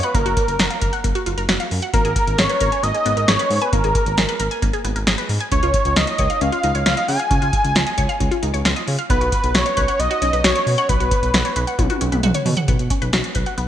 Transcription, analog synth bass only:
0.15 F#1
0.26 F#1
0.48 F#1
0.59 F#1
0.82 F#1
1.04 F#1
1.26 F#1
1.38 F#1
1.49 F#1
1.71 F#2
1.94 G#1
2.05 G#1
2.27 G#1
2.38 G#1
2.61 G#1
2.83 G#1
3.06 G#1
3.17 G#1
3.28 G#1
3.50 G#2
3.73 G#1
3.84 G#1
4.06 G#1
4.17 G#1
4.40 G#1
4.62 G#1
4.85 G#1
4.96 G#1
5.07 G#1
5.29 G#2
5.52 C#2
5.63 C#2
5.85 C#2
5.96 C#2
6.19 C#2
6.41 C#2
6.64 C#2
6.75 C#2
6.86 C#2
7.08 C#3
7.31 C#2
7.42 C#2
7.64 C#2
7.76 C#2
7.98 C#2
8.20 C#2
8.43 C#2
8.54 C#2
8.65 C#2
8.88 C#3
9.10 B1
9.21 B1
9.44 B1
9.55 B1
9.77 B1
10.00 B1
10.22 B1
10.33 B1
10.44 B1
10.67 B2
10.89 B1
11.00 B1
11.23 B1
11.34 B1
11.56 B1
11.79 B1
12.01 B1
12.12 B1
12.23 B1
12.46 B2
12.68 B1
12.79 B1
13.02 B1
13.13 B1
13.35 B1
13.58 B1

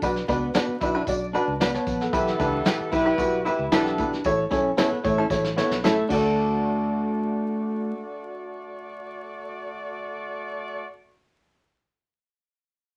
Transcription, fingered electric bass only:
0.02 B1
0.29 C#2
0.68 muted fingered electric bass stroke
0.81 B1
1.07 B1
1.48 C#2
1.87 A#1
2.13 B1
2.40 C#2
2.80 muted fingered electric bass stroke
2.93 B1
3.18 B1
3.59 C#2
3.72 B1
3.98 B2
4.25 A1
4.52 B1
4.92 muted fingered electric bass stroke
5.05 A1
5.30 A1
5.71 B1
6.10 D2

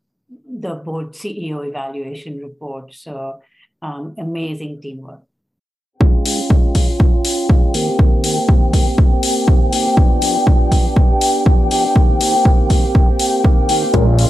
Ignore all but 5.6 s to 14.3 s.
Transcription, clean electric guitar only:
6.00 G#3 C#4 F4
6.25 G#3 C#4 F4
6.39 C#4 F4
6.50 G#3 C#4
6.75 G#3 C#4 F4
6.88 C#4 F4
7.13 C#4 F4
7.49 G#3 C#4 F4
7.74 D#3 A#3 C4 G4
7.87 A#3 C4 G4
7.99 D#3 A#3 C4
8.23 D#3 A#3 C4 G4
8.37 A#3 C4 G4
8.48 D#3 C4 G4
8.73 D#3 A#3 C4 G4
8.87 A#3 C4 G4
9.11 A#3 C4 G4
9.47 D#3 A#3
9.72 D#3 A#3 C4 G4
9.86 A#3 C4 G4
9.97 F3 B3 D4 G4
10.22 F3 B3 D4 G4
10.35 B3 D4 G4
10.47 F3 B3 D4
10.71 F3 B3 D4 G4
10.85 B3 D4 G4
11.10 B3 D4 G4
11.46 F3 B3 D4 G4
11.71 F3 B3 D4 G4
11.85 B3 D4 G4
11.95 D#3 A#3 C4 G4
12.20 D#3 A#3 C4 G4
12.34 A#3 C4 G4
12.45 D#3 A#3 C4 G4
12.69 D#3 A#3 C4 G4
12.84 A#3 C4 G4
13.09 A#3 C4 G4
13.44 D#3 A#3 C4 G4
13.69 D#3 A#3 C4 G4
13.83 A#3 C4 G4
13.94 G#3 C#4 F4
14.18 G#3 C#4 F4

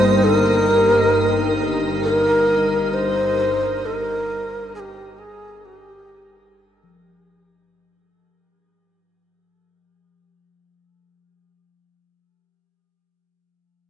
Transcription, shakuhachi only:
Already playing: C5
0.24 A#4
2.03 A#4
2.93 C5
3.85 A#4
4.75 G#4
4.80 G4
5.19 G#4
5.65 G4

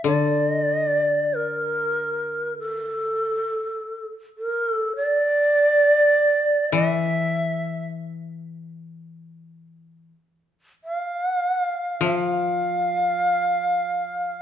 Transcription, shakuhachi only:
0.06 D5
0.50 D#5
0.62 D5
0.75 D#5
0.87 D5
1.34 A#4
2.59 A4
4.38 A#4
4.70 A4
4.96 D5
6.73 E5
10.84 F5
12.03 F5

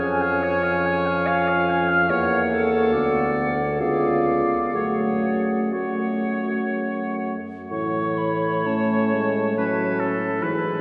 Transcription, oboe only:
0.00 G#5
0.21 F5
0.43 C#5
0.63 F5
0.85 G#5
1.06 F5
1.27 C#5
1.48 F5
1.69 G#5
1.89 F5
2.09 C#5
2.92 D5
3.80 D5
4.75 C#5
5.73 C#5
7.72 C#5
9.58 B4
10.00 A4
10.43 B4

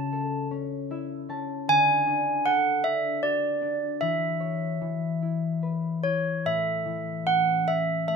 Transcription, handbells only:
Already playing: A5
1.69 G#5
2.46 F#5
2.84 E5
3.23 D5
4.01 E5
6.03 C#5
6.46 E5
7.27 F#5
7.68 E5
8.08 E5

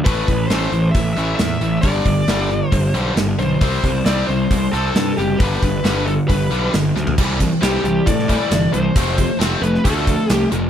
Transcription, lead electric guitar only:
0.05 B4
0.48 C5
0.91 E5
1.14 E5
1.36 E5
1.81 D5
2.69 C5
3.39 C5
4.06 D5
4.27 C5
4.71 A4
5.17 G4
5.38 B4
6.06 A4
6.28 B4
7.63 G4
7.84 G4
8.06 D5
8.73 C5
9.62 B4
9.84 A4
10.32 G4

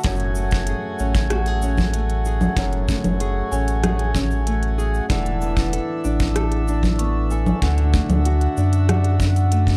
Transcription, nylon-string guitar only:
Already playing: A3 D4 F#4
0.05 F#2
0.36 A3
0.68 G#4
1.00 C#4
1.31 F#4
1.47 G#4
1.63 C#4
1.94 A3
2.26 G#4
2.58 F#2
2.89 A3
3.21 G#4
3.52 C#4
3.84 G#4
4.16 C#4
4.47 A3
4.78 G#4
5.10 E3
5.42 B3
5.73 A4
6.04 D4
6.36 A4
6.68 D4
7.00 B3
7.32 A4
7.62 D3
7.94 A3
8.26 F#4
8.57 D4
8.89 F#4
9.21 D4
9.52 A3

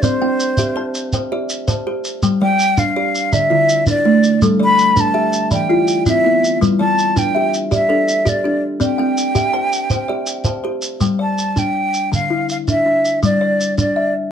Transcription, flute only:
0.02 C5
2.42 G5
2.79 F5
3.33 E5
3.89 D5
4.64 B5
5.00 A5
5.53 G5
6.08 E5
6.80 A5
7.19 G5
7.74 E5
8.29 D5
8.84 G5
11.22 A5
11.59 G5
12.14 F5
12.51 F5
12.70 E5
13.25 D5
13.80 D5

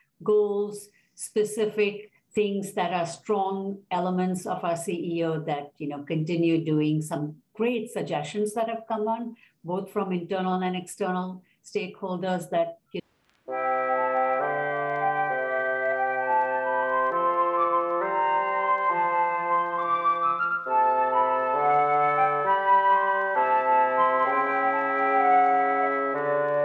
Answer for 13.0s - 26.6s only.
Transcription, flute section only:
13.49 G5
13.94 A5
14.10 G5
14.39 F5
15.00 G5
15.30 E5
15.92 G5
16.19 A5
16.64 B5
16.80 C6
17.12 C6
17.56 D6
17.70 C6
18.01 A#5
18.60 C6
18.89 A5
19.48 C6
19.78 D6
20.22 E6
20.38 F6
20.67 A5
21.13 B5
21.28 A5
21.56 F#5
22.16 G5
22.45 B5
22.90 C6
23.04 B5
23.34 A5
23.96 C6
24.25 G5
24.71 A5
24.87 G5
25.19 F#5
25.81 E5
26.14 D5

